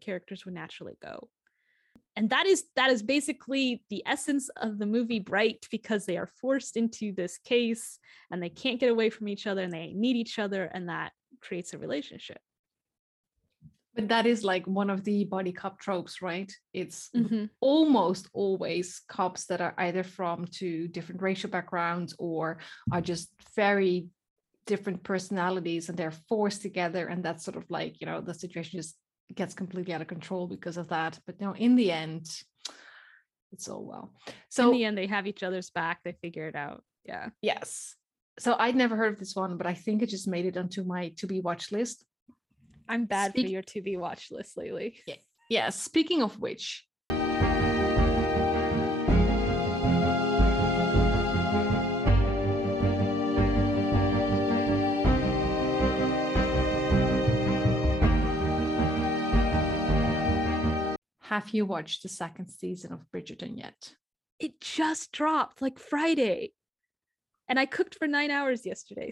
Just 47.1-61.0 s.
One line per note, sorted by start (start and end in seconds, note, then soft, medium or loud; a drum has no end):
47.10 49.04 A#2 medium
47.10 49.04 A#3 medium
47.10 49.78 A#3 medium
47.10 49.79 A#3 medium
47.10 49.04 D#4 medium
47.10 49.04 G4 medium
47.10 49.04 D#5 medium
47.10 49.05 D#5 medium
47.10 49.05 G5 medium
47.10 impact medium
47.40 47.49 D#2 loud
47.40 47.58 A#3 medium
47.40 taiko medium
47.59 47.67 D#2 medium
47.59 47.68 D#2 medium
47.59 47.67 A#3 medium
47.79 47.86 D#2 medium
47.79 47.86 G3 medium
47.96 48.05 D#2 loud
47.96 48.05 D#2 medium
47.96 48.14 A#3 medium
47.96 taiko medium
48.15 48.24 D#2 medium
48.15 48.23 A#3 medium
48.35 48.42 D#2 medium
48.35 48.42 G3 medium
48.53 48.60 D#2 medium
48.53 48.70 A#3 medium
48.71 48.79 D#2 medium
48.71 48.80 A#3 medium
49.07 49.17 F1 medium
49.07 49.16 F2 loud
49.07 52.06 C3 medium
49.07 49.26 G#3 medium
49.07 52.07 C4 medium
49.07 52.07 F4 medium
49.07 52.02 G#4 medium
49.07 52.07 C5 medium
49.07 52.03 F5 medium
49.07 52.08 F5 medium
49.07 52.07 G#5 medium
49.07 taiko loud
49.27 49.35 F2 medium
49.27 49.36 G#3 medium
49.46 49.54 F1 medium
49.46 49.54 F2 medium
49.46 49.54 F3 medium
49.65 49.72 F2 medium
49.65 49.72 G#3 medium
49.82 49.91 F1 medium
49.82 49.90 F2 medium
49.82 52.06 F3 medium
49.82 52.07 G#3 medium
49.82 50.01 G#3 medium
50.02 50.09 F2 medium
50.02 50.10 G#3 medium
50.39 50.46 F2 medium
50.39 50.57 G#3 medium
50.39 taiko medium
50.58 50.66 F1 medium
50.58 50.65 F2 medium
50.58 50.67 G#3 medium
50.76 50.83 F2 medium
50.76 50.84 F3 medium
50.95 51.03 F1 medium
50.95 51.02 F2 medium
50.95 51.13 G#3 medium
50.95 taiko medium
51.13 51.21 F2 medium
51.13 51.22 G#3 medium
51.32 51.40 F1 medium
51.32 51.40 F2 medium
51.32 51.40 F3 medium
51.51 51.59 F2 medium
51.51 51.68 G#3 medium
51.69 51.77 F1 medium
51.69 51.77 F2 medium
51.69 51.77 G#3 medium
52.05 52.14 G1 medium
52.05 52.14 G2 medium
52.05 54.89 D3 medium
52.05 58.01 G3 medium
52.05 52.24 A#3 loud
52.05 54.89 A#3 medium
52.05 55.04 D4 medium
52.05 58.00 G4 medium
52.05 58.02 G4 medium
52.05 57.99 G4 medium
52.05 55.04 A#4 medium
52.05 54.88 D5 medium
52.05 55.01 D5 medium
52.05 57.99 G5 medium
52.05 taiko loud
52.25 52.33 G2 medium
52.25 52.33 A#3 medium
52.43 52.51 G1 medium
52.43 52.52 G2 medium
52.43 52.51 G3 medium
52.62 52.70 G2 medium
52.62 52.70 A#3 medium
52.81 52.88 G1 medium
52.81 52.89 G2 medium
52.81 52.98 A#3 medium
52.99 53.07 G2 medium
52.99 53.07 A#3 medium
53.37 53.45 G2 medium
53.37 53.54 A#3 medium
53.37 taiko medium
53.56 53.63 G1 medium
53.56 53.63 G2 medium
53.56 53.63 A#3 medium
53.74 53.82 G2 medium
53.74 53.82 G3 medium
53.93 54.00 G1 medium
53.93 54.00 G2 medium
53.93 54.10 A#3 medium
53.93 taiko medium
54.12 54.19 G2 medium
54.12 54.19 A#3 medium
54.30 54.37 G1 medium
54.30 54.38 G2 medium
54.30 54.38 G3 medium
54.49 54.57 G2 medium
54.49 54.67 A#3 medium
54.67 54.75 G1 medium
54.67 54.75 G2 medium
54.67 54.75 A#3 medium
55.05 55.12 C2 medium
55.05 60.96 D#3 medium
55.05 55.22 C4 medium
55.05 57.99 C4 medium
55.05 60.96 D#4 medium
55.05 57.99 C5 medium
55.05 58.03 C5 medium
55.05 57.99 D#5 medium
55.05 taiko loud
55.23 55.31 C2 medium
55.23 55.31 C4 medium
55.42 55.50 C2 medium
55.42 55.50 G3 medium
55.61 55.68 C2 medium
55.61 55.69 C4 medium
55.80 55.87 C2 medium
55.80 55.97 C4 medium
55.99 56.06 C2 medium
55.99 56.06 C4 medium
56.34 56.43 C2 medium
56.34 56.52 C4 medium
56.34 taiko medium
56.54 56.61 C2 medium
56.54 56.62 C2 medium
56.54 56.61 C4 medium
56.73 56.80 C2 medium
56.73 56.80 G3 medium
56.91 56.99 C2 loud
56.91 56.99 C2 medium
56.91 57.08 C4 medium
56.91 taiko medium
57.10 57.18 C2 medium
57.10 57.17 C4 medium
57.28 57.36 C2 medium
57.28 57.35 G3 medium
57.28 taiko mid medium
57.46 57.55 C2 medium
57.46 57.64 C4 medium
57.46 taiko mid medium
57.65 57.73 C2 medium
57.65 57.73 C4 medium
57.65 taiko mid medium
57.83 taiko low medium
58.01 58.10 D#2 medium
58.01 58.11 D#2 loud
58.01 60.96 G3 medium
58.01 58.20 A#3 loud
58.01 60.96 A#3 medium
58.01 60.96 G4 medium
58.01 60.96 A#4 medium
58.01 60.96 D#5 medium
58.01 60.96 G5 medium
58.01 taiko loud
58.21 58.29 D#2 medium
58.21 58.29 A#3 medium
58.39 58.47 D#2 medium
58.39 58.48 D#2 medium
58.39 58.47 G3 medium
58.59 58.66 D#2 medium
58.59 58.66 A#3 medium
58.77 58.84 D#2 medium
58.77 58.86 D#2 medium
58.77 58.95 A#3 medium
58.96 59.03 D#2 medium
58.96 59.04 A#3 medium
59.33 59.41 D#2 medium
59.33 59.50 A#3 medium
59.33 taiko medium
59.51 59.59 D#2 medium
59.51 59.60 D#2 medium
59.51 59.59 A#3 medium
59.70 59.78 D#2 medium
59.70 59.78 G3 medium
59.89 59.96 D#2 medium
59.89 59.97 D#2 medium
59.89 60.06 A#3 medium
59.89 taiko medium
60.07 60.15 D#2 medium
60.07 60.16 A#3 medium
60.26 60.33 D#2 medium
60.26 60.34 D#2 medium
60.26 60.34 G3 medium
60.44 60.52 D#2 medium
60.44 60.62 A#3 medium
60.63 60.71 D#2 medium
60.63 60.71 A#3 medium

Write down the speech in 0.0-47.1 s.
characters would naturally go. And that is that is basically the essence of the movie bright because they are forced into this case and they can't get away from each other and they need each other and that creates a relationship But that is like one of the buddy cop tropes, right? It's Mhm. almost always cops that are either from two different racial backgrounds or are just very different personalities and they're forced together and that's sort of like you know the situation just gets completely out of control because of that. But no in the end it's all well. So in the end they have each other's back. They figure it out. Yeah. Yes. So i'd never heard of this one but i think it just made it onto my to be watch list i'm bad Speak- for your to be watch list lately yeah. yeah speaking of which